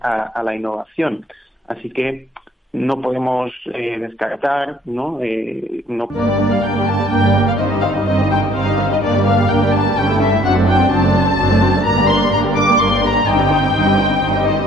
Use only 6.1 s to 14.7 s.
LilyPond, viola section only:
\new Staff \with { instrumentName = "Viola section" } { \time 3/4 \key g \minor \tempo 4 = 126 <bes d'>16 <g bes>16 <bes d'>16 <g bes>16 <bes d'>16 <g bes>16 <bes d'>16 <g bes>16 <bes d'>16 <g bes>16 <bes d'>16 <g bes>16 | <ees c'>16 <g ees'>16 <ees c'>16 <g ees'>16 <ees c'>16 <g ees'>16 <ees c'>16 <g ees'>16 <ees c'>16 <g ees'>16 <ees c'>16 <g ees'>16 | <bes d'>16 <g bes>16 <bes d'>16 <g bes>16 <bes d'>16 <g bes>16 <bes d'>16 <g bes>16 <g cis'>16 <a e'>16 <g cis'>16 <a e'>16 | <fis d'>16 <a c'>16 <fis d'>16 <a c'>16 <fis d'>16 <a c'>16 <fis d'>16 <a c'>16 <fis d'>16 <a c'>16 <fis d'>16 <a c'>16 |
<bes d'>16 <g bes>16 <bes d'>16 <g bes>16 <bes d'>16 <g bes>16 <bes d'>16 <g bes>16 <bes d'>16 <g bes>16 <bes d'>16 <g bes>16 | <ees ees'>16 <g c'>16 <ees ees'>16 <g c'>16 <ees ees'>16 <g c'>16 <ees ees'>16 <g c'>16 <ees ees'>16 <g c'>16 <ees ees'>16 <g c'>16 | }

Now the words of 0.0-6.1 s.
a, la innovación. Así que no podemos eh, descartar, ¿no? no